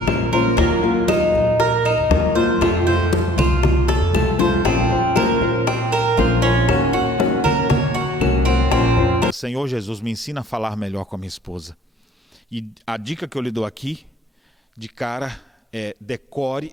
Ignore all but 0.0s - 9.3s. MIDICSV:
0, 0, Header, 1, 6, 480
1, 0, Start_track
1, 0, Key_signature, -5, "minor"
1, 0, Tempo, 508475
1, 548, Time_signature, 4, 2, 24, 8
1, 8784, End_track
2, 0, Start_track
2, 0, Title_t, "Cuban tres"
2, 0, Program_c, 0, 25
2, 0, Note_on_c, 0, 70, 75
2, 292, Note_off_c, 0, 70, 0
2, 308, Note_on_c, 0, 70, 68
2, 538, Note_on_c, 0, 58, 78
2, 541, Note_off_c, 0, 70, 0
2, 1009, Note_off_c, 0, 58, 0
2, 1020, Note_on_c, 0, 63, 68
2, 1491, Note_off_c, 0, 63, 0
2, 1508, Note_on_c, 0, 70, 67
2, 1742, Note_off_c, 0, 70, 0
2, 1749, Note_on_c, 0, 63, 74
2, 2215, Note_off_c, 0, 63, 0
2, 2221, Note_on_c, 0, 72, 69
2, 2458, Note_off_c, 0, 72, 0
2, 2465, Note_on_c, 0, 65, 66
2, 2700, Note_off_c, 0, 65, 0
2, 2706, Note_on_c, 0, 72, 73
2, 3174, Note_off_c, 0, 72, 0
2, 3189, Note_on_c, 0, 65, 73
2, 3655, Note_off_c, 0, 65, 0
2, 3666, Note_on_c, 0, 69, 78
2, 4134, Note_off_c, 0, 69, 0
2, 4149, Note_on_c, 0, 72, 68
2, 4383, Note_off_c, 0, 72, 0
2, 4388, Note_on_c, 0, 60, 82
2, 4855, Note_off_c, 0, 60, 0
2, 4867, Note_on_c, 0, 70, 70
2, 5335, Note_off_c, 0, 70, 0
2, 5353, Note_on_c, 0, 60, 75
2, 5585, Note_off_c, 0, 60, 0
2, 5591, Note_on_c, 0, 70, 79
2, 5824, Note_off_c, 0, 70, 0
2, 5828, Note_on_c, 0, 65, 71
2, 6061, Note_on_c, 0, 61, 82
2, 6062, Note_off_c, 0, 65, 0
2, 6531, Note_off_c, 0, 61, 0
2, 6545, Note_on_c, 0, 66, 76
2, 7013, Note_off_c, 0, 66, 0
2, 7023, Note_on_c, 0, 70, 75
2, 7259, Note_off_c, 0, 70, 0
2, 7265, Note_on_c, 0, 73, 61
2, 7500, Note_off_c, 0, 73, 0
2, 7500, Note_on_c, 0, 66, 74
2, 7970, Note_off_c, 0, 66, 0
2, 7979, Note_on_c, 0, 60, 82
2, 8216, Note_off_c, 0, 60, 0
2, 8227, Note_on_c, 0, 60, 80
2, 8693, Note_off_c, 0, 60, 0
2, 8702, Note_on_c, 0, 70, 72
2, 8784, Note_off_c, 0, 70, 0
2, 8784, End_track
3, 0, Start_track
3, 0, Title_t, "Nylon-string guitar"
3, 0, Program_c, 1, 24
3, 66, Note_on_c, 1, 58, 48
3, 71, Note_on_c, 1, 65, 54
3, 72, Note_on_c, 1, 61, 50
3, 76, Note_on_c, 1, 72, 54
3, 298, Note_off_c, 1, 58, 0
3, 300, Note_off_c, 1, 65, 0
3, 301, Note_off_c, 1, 61, 0
3, 303, Note_off_c, 1, 72, 0
3, 315, Note_on_c, 1, 72, 61
3, 316, Note_on_c, 1, 65, 64
3, 326, Note_on_c, 1, 61, 57
3, 330, Note_on_c, 1, 58, 62
3, 542, Note_off_c, 1, 72, 0
3, 543, Note_off_c, 1, 65, 0
3, 545, Note_off_c, 1, 58, 0
3, 545, Note_on_c, 1, 51, 71
3, 548, Note_off_c, 1, 61, 0
3, 553, Note_on_c, 1, 54, 78
3, 556, Note_on_c, 1, 58, 81
3, 557, Note_on_c, 1, 65, 83
3, 771, Note_off_c, 1, 65, 0
3, 777, Note_off_c, 1, 51, 0
3, 779, Note_off_c, 1, 58, 0
3, 781, Note_off_c, 1, 54, 0
3, 782, Note_on_c, 1, 65, 75
3, 790, Note_on_c, 1, 58, 63
3, 799, Note_on_c, 1, 54, 59
3, 1493, Note_off_c, 1, 54, 0
3, 1500, Note_off_c, 1, 58, 0
3, 1510, Note_off_c, 1, 65, 0
3, 1993, Note_on_c, 1, 51, 52
3, 1999, Note_on_c, 1, 54, 52
3, 2003, Note_on_c, 1, 58, 55
3, 2009, Note_on_c, 1, 65, 57
3, 2210, Note_off_c, 1, 65, 0
3, 2221, Note_off_c, 1, 58, 0
3, 2222, Note_off_c, 1, 51, 0
3, 2222, Note_on_c, 1, 65, 71
3, 2225, Note_off_c, 1, 54, 0
3, 2233, Note_on_c, 1, 58, 63
3, 2241, Note_on_c, 1, 54, 58
3, 2456, Note_off_c, 1, 65, 0
3, 2461, Note_on_c, 1, 48, 70
3, 2462, Note_off_c, 1, 58, 0
3, 2464, Note_off_c, 1, 54, 0
3, 2468, Note_on_c, 1, 53, 72
3, 2471, Note_on_c, 1, 57, 77
3, 2472, Note_on_c, 1, 60, 87
3, 2478, Note_on_c, 1, 65, 91
3, 2693, Note_off_c, 1, 65, 0
3, 2696, Note_off_c, 1, 48, 0
3, 2700, Note_off_c, 1, 53, 0
3, 2700, Note_off_c, 1, 60, 0
3, 2701, Note_off_c, 1, 57, 0
3, 2704, Note_on_c, 1, 65, 70
3, 2711, Note_on_c, 1, 60, 58
3, 2717, Note_on_c, 1, 57, 59
3, 2722, Note_on_c, 1, 53, 61
3, 3418, Note_off_c, 1, 53, 0
3, 3418, Note_off_c, 1, 65, 0
3, 3422, Note_off_c, 1, 60, 0
3, 3425, Note_off_c, 1, 57, 0
3, 3909, Note_on_c, 1, 53, 45
3, 3917, Note_on_c, 1, 57, 50
3, 3922, Note_on_c, 1, 60, 54
3, 3927, Note_on_c, 1, 65, 53
3, 4141, Note_off_c, 1, 53, 0
3, 4145, Note_off_c, 1, 57, 0
3, 4147, Note_off_c, 1, 60, 0
3, 4147, Note_off_c, 1, 65, 0
3, 4158, Note_on_c, 1, 65, 63
3, 4161, Note_on_c, 1, 60, 58
3, 4167, Note_on_c, 1, 57, 60
3, 4172, Note_on_c, 1, 53, 48
3, 4385, Note_off_c, 1, 65, 0
3, 4387, Note_off_c, 1, 60, 0
3, 4388, Note_off_c, 1, 53, 0
3, 4389, Note_off_c, 1, 57, 0
3, 4399, Note_on_c, 1, 53, 80
3, 4399, Note_on_c, 1, 58, 72
3, 4406, Note_on_c, 1, 61, 77
3, 4410, Note_on_c, 1, 65, 78
3, 4413, Note_on_c, 1, 72, 84
3, 4626, Note_off_c, 1, 53, 0
3, 4626, Note_off_c, 1, 58, 0
3, 4626, Note_off_c, 1, 72, 0
3, 4629, Note_off_c, 1, 61, 0
3, 4631, Note_off_c, 1, 65, 0
3, 4638, Note_on_c, 1, 72, 51
3, 4647, Note_on_c, 1, 65, 42
3, 4654, Note_on_c, 1, 61, 38
3, 4865, Note_off_c, 1, 72, 0
3, 4870, Note_off_c, 1, 61, 0
3, 4870, Note_off_c, 1, 65, 0
3, 4874, Note_on_c, 1, 53, 68
3, 4880, Note_on_c, 1, 58, 73
3, 4881, Note_on_c, 1, 61, 64
3, 4886, Note_on_c, 1, 65, 69
3, 4888, Note_on_c, 1, 72, 69
3, 5103, Note_off_c, 1, 53, 0
3, 5104, Note_off_c, 1, 72, 0
3, 5106, Note_off_c, 1, 58, 0
3, 5107, Note_off_c, 1, 61, 0
3, 5109, Note_off_c, 1, 65, 0
3, 5115, Note_on_c, 1, 72, 47
3, 5123, Note_on_c, 1, 65, 39
3, 5129, Note_on_c, 1, 61, 42
3, 5344, Note_off_c, 1, 72, 0
3, 5348, Note_off_c, 1, 61, 0
3, 5348, Note_off_c, 1, 65, 0
3, 5833, Note_on_c, 1, 53, 75
3, 5834, Note_on_c, 1, 58, 80
3, 5839, Note_on_c, 1, 61, 73
3, 5843, Note_on_c, 1, 65, 77
3, 5847, Note_on_c, 1, 72, 78
3, 6053, Note_off_c, 1, 72, 0
3, 6062, Note_off_c, 1, 53, 0
3, 6063, Note_off_c, 1, 58, 0
3, 6063, Note_off_c, 1, 65, 0
3, 6064, Note_on_c, 1, 72, 46
3, 6065, Note_off_c, 1, 61, 0
3, 6075, Note_on_c, 1, 65, 45
3, 6085, Note_on_c, 1, 61, 39
3, 6298, Note_off_c, 1, 72, 0
3, 6303, Note_off_c, 1, 65, 0
3, 6306, Note_off_c, 1, 61, 0
3, 6307, Note_on_c, 1, 51, 76
3, 6312, Note_on_c, 1, 58, 83
3, 6316, Note_on_c, 1, 66, 87
3, 6318, Note_on_c, 1, 61, 84
3, 6536, Note_off_c, 1, 66, 0
3, 6539, Note_off_c, 1, 51, 0
3, 6542, Note_off_c, 1, 58, 0
3, 6544, Note_off_c, 1, 61, 0
3, 6547, Note_on_c, 1, 66, 53
3, 6557, Note_on_c, 1, 61, 47
3, 6560, Note_on_c, 1, 58, 40
3, 6776, Note_off_c, 1, 58, 0
3, 6778, Note_on_c, 1, 51, 71
3, 6779, Note_off_c, 1, 66, 0
3, 6780, Note_off_c, 1, 61, 0
3, 6787, Note_on_c, 1, 58, 69
3, 6791, Note_on_c, 1, 61, 73
3, 6792, Note_on_c, 1, 66, 76
3, 7012, Note_off_c, 1, 66, 0
3, 7014, Note_off_c, 1, 51, 0
3, 7019, Note_off_c, 1, 58, 0
3, 7021, Note_off_c, 1, 61, 0
3, 7023, Note_on_c, 1, 66, 41
3, 7032, Note_on_c, 1, 61, 46
3, 7037, Note_on_c, 1, 58, 38
3, 7256, Note_off_c, 1, 61, 0
3, 7257, Note_off_c, 1, 66, 0
3, 7258, Note_off_c, 1, 58, 0
3, 7752, Note_on_c, 1, 51, 74
3, 7761, Note_on_c, 1, 58, 75
3, 7767, Note_on_c, 1, 61, 77
3, 7771, Note_on_c, 1, 66, 82
3, 7978, Note_off_c, 1, 66, 0
3, 7981, Note_off_c, 1, 51, 0
3, 7985, Note_off_c, 1, 58, 0
3, 7988, Note_off_c, 1, 61, 0
3, 7989, Note_on_c, 1, 66, 57
3, 8002, Note_on_c, 1, 61, 46
3, 8006, Note_on_c, 1, 58, 40
3, 8219, Note_off_c, 1, 66, 0
3, 8221, Note_off_c, 1, 58, 0
3, 8222, Note_off_c, 1, 61, 0
3, 8228, Note_on_c, 1, 53, 79
3, 8232, Note_on_c, 1, 58, 80
3, 8234, Note_on_c, 1, 61, 78
3, 8236, Note_on_c, 1, 65, 79
3, 8247, Note_on_c, 1, 72, 75
3, 8454, Note_off_c, 1, 72, 0
3, 8459, Note_off_c, 1, 53, 0
3, 8461, Note_off_c, 1, 58, 0
3, 8461, Note_off_c, 1, 61, 0
3, 8463, Note_off_c, 1, 65, 0
3, 8465, Note_on_c, 1, 72, 53
3, 8479, Note_on_c, 1, 65, 49
3, 8480, Note_on_c, 1, 61, 38
3, 8697, Note_off_c, 1, 72, 0
3, 8704, Note_off_c, 1, 65, 0
3, 8705, Note_off_c, 1, 61, 0
3, 8708, Note_on_c, 1, 53, 69
3, 8712, Note_on_c, 1, 58, 68
3, 8715, Note_on_c, 1, 61, 71
3, 8719, Note_on_c, 1, 65, 75
3, 8720, Note_on_c, 1, 72, 78
3, 8784, Note_off_c, 1, 53, 0
3, 8784, Note_off_c, 1, 58, 0
3, 8784, Note_off_c, 1, 61, 0
3, 8784, Note_off_c, 1, 65, 0
3, 8784, Note_off_c, 1, 72, 0
3, 8784, End_track
4, 0, Start_track
4, 0, Title_t, "Upright bass"
4, 0, Program_c, 2, 32
4, 71, Note_on_c, 2, 34, 91
4, 526, Note_off_c, 2, 34, 0
4, 543, Note_on_c, 2, 39, 116
4, 1230, Note_off_c, 2, 39, 0
4, 1261, Note_on_c, 2, 34, 91
4, 1836, Note_off_c, 2, 34, 0
4, 1863, Note_on_c, 2, 39, 86
4, 1974, Note_off_c, 2, 39, 0
4, 1979, Note_on_c, 2, 39, 99
4, 2441, Note_off_c, 2, 39, 0
4, 2465, Note_on_c, 2, 41, 112
4, 3152, Note_off_c, 2, 41, 0
4, 3185, Note_on_c, 2, 36, 92
4, 3758, Note_off_c, 2, 36, 0
4, 3785, Note_on_c, 2, 41, 86
4, 3897, Note_off_c, 2, 41, 0
4, 3902, Note_on_c, 2, 36, 93
4, 4363, Note_off_c, 2, 36, 0
4, 4387, Note_on_c, 2, 34, 104
4, 4617, Note_off_c, 2, 34, 0
4, 4624, Note_on_c, 2, 41, 84
4, 4856, Note_off_c, 2, 41, 0
4, 5102, Note_on_c, 2, 46, 82
4, 5790, Note_off_c, 2, 46, 0
4, 5830, Note_on_c, 2, 34, 110
4, 6286, Note_off_c, 2, 34, 0
4, 6309, Note_on_c, 2, 39, 108
4, 6538, Note_off_c, 2, 39, 0
4, 6549, Note_on_c, 2, 34, 83
4, 6777, Note_off_c, 2, 34, 0
4, 7025, Note_on_c, 2, 51, 82
4, 7711, Note_off_c, 2, 51, 0
4, 7739, Note_on_c, 2, 36, 105
4, 8199, Note_off_c, 2, 36, 0
4, 8221, Note_on_c, 2, 34, 109
4, 8452, Note_off_c, 2, 34, 0
4, 8464, Note_on_c, 2, 41, 87
4, 8694, Note_off_c, 2, 41, 0
4, 8784, End_track
5, 0, Start_track
5, 0, Title_t, "Muted nylon-string guitar strokes"
5, 1503, Note_on_c, 9, 29, 56
5, 1598, Note_off_c, 9, 29, 0
5, 3429, Note_on_c, 9, 29, 57
5, 3524, Note_off_c, 9, 29, 0
5, 5354, Note_on_c, 9, 29, 52
5, 5449, Note_off_c, 9, 29, 0
5, 7268, Note_on_c, 9, 29, 62
5, 7362, Note_off_c, 9, 29, 0
5, 8784, End_track
6, 0, Start_track
6, 0, Title_t, "Drums"
6, 69, Note_on_c, 9, 63, 83
6, 71, Note_on_c, 9, 75, 68
6, 72, Note_on_c, 9, 60, 70
6, 72, Note_on_c, 9, 61, 79
6, 163, Note_off_c, 9, 63, 0
6, 166, Note_off_c, 9, 60, 0
6, 166, Note_off_c, 9, 61, 0
6, 166, Note_off_c, 9, 75, 0
6, 310, Note_on_c, 9, 63, 69
6, 314, Note_on_c, 9, 60, 37
6, 404, Note_off_c, 9, 63, 0
6, 409, Note_off_c, 9, 60, 0
6, 548, Note_on_c, 9, 60, 69
6, 552, Note_on_c, 9, 63, 33
6, 643, Note_off_c, 9, 60, 0
6, 646, Note_off_c, 9, 63, 0
6, 790, Note_on_c, 9, 60, 34
6, 791, Note_on_c, 9, 63, 36
6, 885, Note_off_c, 9, 60, 0
6, 886, Note_off_c, 9, 63, 0
6, 1023, Note_on_c, 9, 63, 90
6, 1029, Note_on_c, 9, 75, 65
6, 1032, Note_on_c, 9, 60, 58
6, 1117, Note_off_c, 9, 63, 0
6, 1123, Note_off_c, 9, 75, 0
6, 1127, Note_off_c, 9, 60, 0
6, 1273, Note_on_c, 9, 63, 33
6, 1277, Note_on_c, 9, 60, 36
6, 1367, Note_off_c, 9, 63, 0
6, 1371, Note_off_c, 9, 60, 0
6, 1507, Note_on_c, 9, 60, 65
6, 1514, Note_on_c, 9, 63, 36
6, 1602, Note_off_c, 9, 60, 0
6, 1609, Note_off_c, 9, 63, 0
6, 1757, Note_on_c, 9, 63, 34
6, 1757, Note_on_c, 9, 75, 67
6, 1851, Note_off_c, 9, 63, 0
6, 1851, Note_off_c, 9, 75, 0
6, 1992, Note_on_c, 9, 60, 68
6, 1992, Note_on_c, 9, 61, 77
6, 1994, Note_on_c, 9, 63, 76
6, 2086, Note_off_c, 9, 60, 0
6, 2086, Note_off_c, 9, 61, 0
6, 2088, Note_off_c, 9, 63, 0
6, 2231, Note_on_c, 9, 60, 35
6, 2326, Note_off_c, 9, 60, 0
6, 2468, Note_on_c, 9, 63, 31
6, 2474, Note_on_c, 9, 60, 70
6, 2476, Note_on_c, 9, 75, 66
6, 2562, Note_off_c, 9, 63, 0
6, 2569, Note_off_c, 9, 60, 0
6, 2571, Note_off_c, 9, 75, 0
6, 2712, Note_on_c, 9, 63, 33
6, 2713, Note_on_c, 9, 60, 36
6, 2806, Note_off_c, 9, 63, 0
6, 2808, Note_off_c, 9, 60, 0
6, 2952, Note_on_c, 9, 63, 90
6, 2953, Note_on_c, 9, 60, 55
6, 3046, Note_off_c, 9, 63, 0
6, 3048, Note_off_c, 9, 60, 0
6, 3196, Note_on_c, 9, 75, 58
6, 3198, Note_on_c, 9, 63, 86
6, 3198, Note_on_c, 9, 64, 77
6, 3291, Note_off_c, 9, 75, 0
6, 3293, Note_off_c, 9, 63, 0
6, 3293, Note_off_c, 9, 64, 0
6, 3430, Note_on_c, 9, 60, 70
6, 3442, Note_on_c, 9, 63, 33
6, 3442, Note_on_c, 9, 64, 72
6, 3525, Note_off_c, 9, 60, 0
6, 3537, Note_off_c, 9, 63, 0
6, 3537, Note_off_c, 9, 64, 0
6, 3670, Note_on_c, 9, 60, 101
6, 3684, Note_on_c, 9, 63, 33
6, 3764, Note_off_c, 9, 60, 0
6, 3778, Note_off_c, 9, 63, 0
6, 3913, Note_on_c, 9, 60, 68
6, 3916, Note_on_c, 9, 75, 68
6, 3925, Note_on_c, 9, 63, 83
6, 4007, Note_off_c, 9, 60, 0
6, 4011, Note_off_c, 9, 75, 0
6, 4020, Note_off_c, 9, 63, 0
6, 4146, Note_on_c, 9, 61, 92
6, 4166, Note_on_c, 9, 63, 73
6, 4241, Note_off_c, 9, 61, 0
6, 4260, Note_off_c, 9, 63, 0
6, 4393, Note_on_c, 9, 60, 69
6, 4400, Note_on_c, 9, 63, 34
6, 4487, Note_off_c, 9, 60, 0
6, 4494, Note_off_c, 9, 63, 0
6, 4630, Note_on_c, 9, 60, 34
6, 4641, Note_on_c, 9, 63, 31
6, 4724, Note_off_c, 9, 60, 0
6, 4736, Note_off_c, 9, 63, 0
6, 4869, Note_on_c, 9, 60, 53
6, 4873, Note_on_c, 9, 75, 64
6, 4881, Note_on_c, 9, 63, 91
6, 4963, Note_off_c, 9, 60, 0
6, 4968, Note_off_c, 9, 75, 0
6, 4976, Note_off_c, 9, 63, 0
6, 5114, Note_on_c, 9, 60, 39
6, 5118, Note_on_c, 9, 63, 31
6, 5208, Note_off_c, 9, 60, 0
6, 5212, Note_off_c, 9, 63, 0
6, 5357, Note_on_c, 9, 60, 63
6, 5359, Note_on_c, 9, 63, 34
6, 5451, Note_off_c, 9, 60, 0
6, 5453, Note_off_c, 9, 63, 0
6, 5593, Note_on_c, 9, 63, 33
6, 5596, Note_on_c, 9, 75, 66
6, 5601, Note_on_c, 9, 60, 35
6, 5688, Note_off_c, 9, 63, 0
6, 5690, Note_off_c, 9, 75, 0
6, 5695, Note_off_c, 9, 60, 0
6, 5836, Note_on_c, 9, 63, 34
6, 5842, Note_on_c, 9, 60, 33
6, 5842, Note_on_c, 9, 61, 81
6, 5930, Note_off_c, 9, 63, 0
6, 5936, Note_off_c, 9, 60, 0
6, 5936, Note_off_c, 9, 61, 0
6, 6079, Note_on_c, 9, 63, 37
6, 6173, Note_off_c, 9, 63, 0
6, 6312, Note_on_c, 9, 60, 71
6, 6313, Note_on_c, 9, 75, 67
6, 6315, Note_on_c, 9, 63, 33
6, 6407, Note_off_c, 9, 60, 0
6, 6408, Note_off_c, 9, 75, 0
6, 6409, Note_off_c, 9, 63, 0
6, 6557, Note_on_c, 9, 60, 34
6, 6557, Note_on_c, 9, 63, 33
6, 6651, Note_off_c, 9, 63, 0
6, 6652, Note_off_c, 9, 60, 0
6, 6795, Note_on_c, 9, 60, 57
6, 6796, Note_on_c, 9, 63, 92
6, 6889, Note_off_c, 9, 60, 0
6, 6890, Note_off_c, 9, 63, 0
6, 7031, Note_on_c, 9, 75, 64
6, 7033, Note_on_c, 9, 60, 37
6, 7041, Note_on_c, 9, 63, 31
6, 7041, Note_on_c, 9, 64, 73
6, 7126, Note_off_c, 9, 75, 0
6, 7128, Note_off_c, 9, 60, 0
6, 7135, Note_off_c, 9, 63, 0
6, 7135, Note_off_c, 9, 64, 0
6, 7270, Note_on_c, 9, 60, 65
6, 7278, Note_on_c, 9, 63, 34
6, 7278, Note_on_c, 9, 64, 77
6, 7364, Note_off_c, 9, 60, 0
6, 7372, Note_off_c, 9, 63, 0
6, 7372, Note_off_c, 9, 64, 0
6, 7515, Note_on_c, 9, 60, 38
6, 7517, Note_on_c, 9, 63, 35
6, 7610, Note_off_c, 9, 60, 0
6, 7611, Note_off_c, 9, 63, 0
6, 7752, Note_on_c, 9, 75, 72
6, 7754, Note_on_c, 9, 60, 33
6, 7754, Note_on_c, 9, 61, 81
6, 7760, Note_on_c, 9, 63, 83
6, 7847, Note_off_c, 9, 75, 0
6, 7849, Note_off_c, 9, 60, 0
6, 7849, Note_off_c, 9, 61, 0
6, 7854, Note_off_c, 9, 63, 0
6, 8227, Note_on_c, 9, 60, 71
6, 8234, Note_on_c, 9, 63, 33
6, 8322, Note_off_c, 9, 60, 0
6, 8329, Note_off_c, 9, 63, 0
6, 8470, Note_on_c, 9, 60, 35
6, 8473, Note_on_c, 9, 63, 34
6, 8565, Note_off_c, 9, 60, 0
6, 8568, Note_off_c, 9, 63, 0
6, 8706, Note_on_c, 9, 60, 54
6, 8707, Note_on_c, 9, 75, 64
6, 8713, Note_on_c, 9, 63, 90
6, 8784, Note_off_c, 9, 60, 0
6, 8784, Note_off_c, 9, 63, 0
6, 8784, Note_off_c, 9, 75, 0
6, 8784, End_track
0, 0, End_of_file